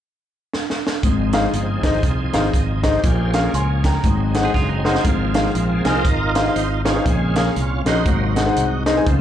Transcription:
0.53 snare
0.70 snare
0.87 snare
1.03 fingered electric bass G#1, grand piano G#2, tonewheel organ F3 C4 D#4 G#4, kick, closed hi-hat
1.33 grand piano D#4 G#4 C5 F5, snare, closed hi-hat
1.54 fingered electric bass G1, closed hi-hat
1.83 fingered electric bass G#1, grand piano D#4 G#4 C5 D#5, kick, snare, closed hi-hat
2.03 fingered electric bass C2, kick, closed hi-hat
2.33 fingered electric bass G#1, grand piano D#4 G#4 C5 F5, snare, closed hi-hat
2.53 fingered electric bass G#1, tonewheel organ D#5 G#5, kick, closed hi-hat
2.83 grand piano D#4 G#4 C5 D#5, tonewheel organ G4 C5, kick, snare, closed hi-hat
3.04 fingered electric bass A#1, grand piano A#2, tonewheel organ F3 A#3 C#4 G#4, kick, closed hi-hat
3.34 grand piano C#4 G#4 A#4 F5, snare, closed hi-hat
3.54 fingered electric bass C#2, grand piano G#5 C6, closed hi-hat
3.84 grand piano G5 A#5, kick, snare, closed hi-hat
4.04 fingered electric bass G#1, grand piano G#2, tonewheel organ F#3 C4 D#4 G#4, kick, closed hi-hat
4.35 grand piano D#4 G#4 C5 F#5, snare, closed hi-hat
4.45 clean electric guitar G#4
4.54 fingered electric bass F#1, clean electric guitar F4, kick, snare
4.69 clean electric guitar D#4
4.84 tonewheel organ C4 F4 G#4, grand piano D#4 G#4 C5 F#5, snare
4.95 snare
5.04 fingered electric bass G#1, grand piano G#2, tonewheel organ F3 A#3 C4, kick, closed hi-hat
5.34 grand piano D#4 G#4 C5 F5, snare, closed hi-hat
5.55 fingered electric bass A#1, closed hi-hat
5.84 fingered electric bass C2, tonewheel organ F3 A#3 C4 D#4 F4 A#4, grand piano D#4 G#4 C5 G#5, snare, closed hi-hat
6.05 fingered electric bass G#1, kick, closed hi-hat
6.35 grand piano D#4 G#4 C5 F5, snare, closed hi-hat
6.45 grand piano D#4 G#4 C5 F5
6.56 fingered electric bass G#1, tonewheel organ C5, closed hi-hat
6.85 tonewheel organ C#4 F4 G#4, grand piano D#4 G#4 C5 F5, snare, closed hi-hat
6.95 grand piano D#4 G#4 C5 F5
7.05 fingered electric bass A#1, grand piano A#2, tonewheel organ C#3 G#3 C4, kick, closed hi-hat
7.35 grand piano C#4 G#4 A#4 F5, snare, closed hi-hat
7.56 fingered electric bass C2, closed hi-hat
7.85 fingered electric bass A#1, grand piano C#4 G#4 A#4 D#5, tonewheel organ D#4 F#4 C5, snare, closed hi-hat
8.06 fingered electric bass G#1, grand piano G#2, tonewheel organ C3 F#3 A#3, kick, closed hi-hat
8.36 grand piano D#4 G#4 C5 F#5, snare, closed hi-hat
8.46 grand piano D#4 G#4 C5 F#5
8.56 fingered electric bass C2, closed hi-hat
8.86 grand piano D#4 G#4 C5 D#5, snare, closed hi-hat
8.97 grand piano D#4 G#4 C5 G#5
9.06 fingered electric bass C#2, grand piano C#3, tonewheel organ D#3 F3 C4, kick, closed hi-hat

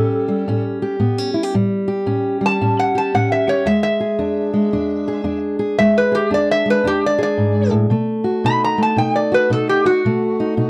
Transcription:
Already playing: steel-string acoustic guitar A2 G3 C#4 G4, resonator guitar played with a steel bar A4
0.28 steel-string acoustic guitar G3
0.48 steel-string acoustic guitar A2 C#4
0.82 steel-string acoustic guitar G4
1.00 steel-string acoustic guitar A2 B3
1.18 steel-string acoustic guitar C#4
1.34 steel-string acoustic guitar E4
1.43 steel-string acoustic guitar G4
1.54 steel-string acoustic guitar A2 G3
1.88 steel-string acoustic guitar G4
2.06 steel-string acoustic guitar A2 C#4
2.41 steel-string acoustic guitar G3
2.46 resonator guitar played with a steel bar A5
2.61 steel-string acoustic guitar A2 C#4
2.79 resonator guitar played with a steel bar F#5
2.95 steel-string acoustic guitar G4, resonator guitar played with a steel bar A5
3.14 steel-string acoustic guitar A2 C#4, resonator guitar played with a steel bar F#5
3.32 resonator guitar played with a steel bar E5
3.48 steel-string acoustic guitar G4, resonator guitar played with a steel bar C#5
3.66 steel-string acoustic guitar E2 G#3, resonator guitar played with a steel bar E5
3.83 resonator guitar played with a steel bar E5
4.00 steel-string acoustic guitar G#4
4.19 steel-string acoustic guitar E2 D4
4.54 steel-string acoustic guitar G#3
4.73 steel-string acoustic guitar E2 D4
5.08 steel-string acoustic guitar G#4
5.24 steel-string acoustic guitar E2 D4
5.59 steel-string acoustic guitar G#4
5.78 steel-string acoustic guitar E2 G#3, resonator guitar played with a steel bar E5
5.98 resonator guitar played with a steel bar B4
6.12 resonator guitar played with a steel bar G4, steel-string acoustic guitar G#4
6.30 steel-string acoustic guitar E2 D4, resonator guitar played with a steel bar D5
6.51 resonator guitar played with a steel bar E5
6.66 steel-string acoustic guitar G#3
6.70 resonator guitar played with a steel bar B4
6.84 steel-string acoustic guitar E2 D4, resonator guitar played with a steel bar G4
7.06 resonator guitar played with a steel bar D5
7.18 steel-string acoustic guitar G#4
7.23 resonator guitar played with a steel bar D5
7.38 steel-string acoustic guitar G#2
7.70 steel-string acoustic guitar A2
7.90 steel-string acoustic guitar B2 A3
8.24 steel-string acoustic guitar F#4
8.44 steel-string acoustic guitar B2 D#4, resonator guitar played with a steel bar B5
8.64 resonator guitar played with a steel bar A#5
8.78 steel-string acoustic guitar A3
8.83 resonator guitar played with a steel bar A5
8.96 steel-string acoustic guitar B2 D#4, resonator guitar played with a steel bar G5
9.16 resonator guitar played with a steel bar D5
9.32 steel-string acoustic guitar F#4, resonator guitar played with a steel bar B4
9.50 steel-string acoustic guitar B2 D#4, resonator guitar played with a steel bar A4
9.69 resonator guitar played with a steel bar G4
9.85 steel-string acoustic guitar F#4, resonator guitar played with a steel bar F#4
10.05 steel-string acoustic guitar B2 A3
10.40 steel-string acoustic guitar D#4
10.57 steel-string acoustic guitar B2 D#4

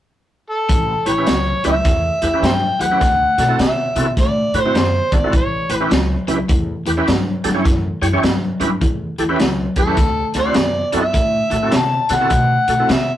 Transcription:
0.50 harmonica A4
0.69 upright bass A1, overdriven electric guitar A2 E3, kick, closed hi-hat
1.06 upright bass A1, overdriven electric guitar A2 E3, tonewheel organ G4 B4, harmonica C#5, closed hi-hat
1.18 tonewheel organ C#4 E4 G4 B4
1.27 upright bass C#2, overdriven electric guitar A2 F#3, snare, closed hi-hat
1.64 upright bass C#2, overdriven electric guitar A2 F#3, tonewheel organ C#4 E4 G4 B4, harmonica E5, closed hi-hat
1.85 upright bass E2, overdriven electric guitar A2 E3, kick, snare, closed hi-hat
2.22 upright bass E2, overdriven electric guitar A2 E3, tonewheel organ G4 B4, closed hi-hat
2.33 tonewheel organ C#4 E4 G4 B4
2.42 upright bass G2, overdriven electric guitar A2 F#3, harmonica C5 E5 G5, snare, closed hi-hat
2.79 upright bass E2, overdriven electric guitar A2 F#3, tonewheel organ G4 B4, harmonica F#5, closed hi-hat
2.91 tonewheel organ C#4 E4 G4 B4
3.01 upright bass D2, overdriven electric guitar D3 A3, kick, snare, closed hi-hat
3.38 upright bass B2, overdriven electric guitar D3 A3, tonewheel organ F#4 A4, snare, closed hi-hat
3.48 tonewheel organ C4 E4 F#4 A4
3.59 upright bass C3, overdriven electric guitar D3 B3, harmonica E5, snare, closed hi-hat
3.96 upright bass C3, overdriven electric guitar D3 B3, tonewheel organ C4 E4 F#4 A4, closed hi-hat
4.17 upright bass A2, overdriven electric guitar D3 A3, harmonica D5, kick, snare, closed hi-hat
4.54 upright bass A2, overdriven electric guitar D3 A3, tonewheel organ F#4 B4, closed hi-hat
4.61 harmonica C5
4.65 tonewheel organ C4 E4 F#4 C5
4.74 upright bass F#2, overdriven electric guitar D3 B3, harmonica C5, snare, closed hi-hat
5.12 upright bass G#1, overdriven electric guitar D3 B3, tonewheel organ F#4 A4, harmonica D5, kick, closed hi-hat
5.24 tonewheel organ C4 E4 F#4 A4
5.33 upright bass A1, overdriven electric guitar A2 E3, harmonica C#5, kick, closed hi-hat
5.69 upright bass A1, overdriven electric guitar A2 E3, tonewheel organ G4 B4, closed hi-hat
5.77 tonewheel organ C#4 E4 G4 B4, harmonica B4
5.90 upright bass C#2, overdriven electric guitar A2 F#3, snare, closed hi-hat
6.27 upright bass C#2, overdriven electric guitar A2 F#3, tonewheel organ C#4 E4 G4 B4, closed hi-hat
6.48 upright bass E2, overdriven electric guitar A2 E3, kick, closed hi-hat
6.86 upright bass E2, overdriven electric guitar A2 E3, tonewheel organ G4 B4, closed hi-hat
6.97 tonewheel organ C#4 E4 G4 B4
7.07 upright bass G2, overdriven electric guitar A2 F#3, snare, closed hi-hat
7.44 upright bass G2, overdriven electric guitar A2 F#3, tonewheel organ G4 A4, snare, closed hi-hat
7.54 tonewheel organ C#4 E4 G4 C#5
7.65 upright bass F#2, overdriven electric guitar A2 E3, kick, snare, closed hi-hat
8.02 upright bass F#2, overdriven electric guitar A2 E3, tonewheel organ G4 C#5, closed hi-hat
8.13 tonewheel organ C#4 E4 G4 C#5
8.23 upright bass G2, overdriven electric guitar A2 F#3, snare, closed hi-hat
8.60 upright bass G2, overdriven electric guitar A2 F#3, tonewheel organ C#4 E4 G4 B4, closed hi-hat
8.81 upright bass E2, overdriven electric guitar A2 E3, kick, closed hi-hat
9.18 upright bass E2, overdriven electric guitar A2 E3, tonewheel organ G4 A4, closed hi-hat
9.29 tonewheel organ C#4 E4 G4 B4
9.40 upright bass C#2, overdriven electric guitar A2 F#3, snare, closed hi-hat
9.76 upright bass E2, overdriven electric guitar A2 F#3, tonewheel organ G4 B4, harmonica A4, kick, closed hi-hat
9.87 tonewheel organ C#4 E4 G4 B4
9.97 upright bass D2, overdriven electric guitar D3 A3, kick, snare, closed hi-hat
10.34 upright bass D2, overdriven electric guitar D3 A3, tonewheel organ F#4 A4, snare, closed hi-hat
10.39 harmonica D5
10.46 tonewheel organ C4 E4 F#4 C5
10.54 upright bass F#2, overdriven electric guitar D3 B3, snare, closed hi-hat
10.92 upright bass F#2, overdriven electric guitar D3 B3, tonewheel organ C4 E4 F#4 A4, closed hi-hat
10.97 harmonica E5
11.13 upright bass A2, overdriven electric guitar D3 A3, kick, closed hi-hat
11.50 upright bass A2, overdriven electric guitar D3 A3, tonewheel organ F#4 A4, closed hi-hat
11.63 tonewheel organ C4 E4 F#4 A4
11.71 upright bass C3, overdriven electric guitar D3 B3, snare, closed hi-hat
11.77 harmonica A5
12.09 upright bass C3, overdriven electric guitar D3 B3, tonewheel organ F#4 A4, snare, closed hi-hat
12.13 harmonica F#5
12.20 tonewheel organ C4 E4 F#4 A4
12.30 upright bass B2, overdriven electric guitar D3 A3, kick, closed hi-hat
12.68 upright bass B2, overdriven electric guitar D3 A3, tonewheel organ F#4 A4, closed hi-hat
12.80 tonewheel organ C4 E4 F#4 A4
12.89 upright bass C3, overdriven electric guitar D3 B3, harmonica E5, snare, closed hi-hat

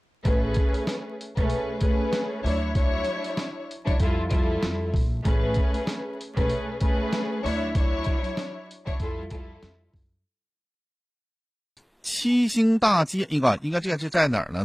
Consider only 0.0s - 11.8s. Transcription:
0.25 upright bass A1, string section A3 C#4 G#4 B4, kick, closed hi-hat
0.54 kick, closed hi-hat
0.74 closed hi-hat
0.87 snare, closed hi-hat
1.21 closed hi-hat
1.36 upright bass B1, string section A3 C#4 G#4 B4, kick, closed hi-hat
1.50 closed hi-hat
1.80 string section A3 C#4 G#4 B4, kick, closed hi-hat
2.13 snare, closed hi-hat
2.43 upright bass D2, string section F#3 D4 E4 C#5, open hi-hat
2.75 string section F#3 D4 E4 C#5, kick, closed hi-hat
3.04 closed hi-hat
3.24 closed hi-hat
3.37 snare, closed hi-hat
3.71 closed hi-hat
3.85 upright bass C#2, string section F#3 D4 E4 C#5, kick, closed hi-hat
3.99 upright bass F2, string section G3 E4 F4 A4, kick, closed hi-hat
4.30 string section G3 E4 F4 A4, kick, closed hi-hat
4.63 upright bass F2, snare, closed hi-hat
4.94 upright bass A#1, kick, open hi-hat
5.24 upright bass A1, string section A3 C#4 G#4 B4, kick, closed hi-hat
5.54 kick, closed hi-hat
5.74 closed hi-hat
5.87 snare, closed hi-hat
6.21 closed hi-hat
6.36 upright bass B1, string section A3 C#4 G#4 B4, kick, closed hi-hat
6.49 closed hi-hat
6.79 string section A3 C#4 G#4 B4, kick, closed hi-hat
7.13 snare, closed hi-hat
7.43 upright bass D2, string section F#3 D4 E4 C#5, open hi-hat
7.75 string section F#3 D4 E4 C#5, kick, closed hi-hat
8.04 kick, closed hi-hat
8.24 closed hi-hat
8.37 snare, closed hi-hat
8.71 closed hi-hat
8.85 upright bass C#2, string section F#3 D4 E4 C#5, kick, closed hi-hat
8.99 upright bass F2, string section G3 E4 F4 A4, kick, closed hi-hat
9.30 string section G3 E4 F4 A4, kick, closed hi-hat
9.63 upright bass F2, snare, closed hi-hat
9.94 upright bass F#2, kick, open hi-hat

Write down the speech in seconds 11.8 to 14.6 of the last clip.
七星大街，应该应该这个是在哪儿呢？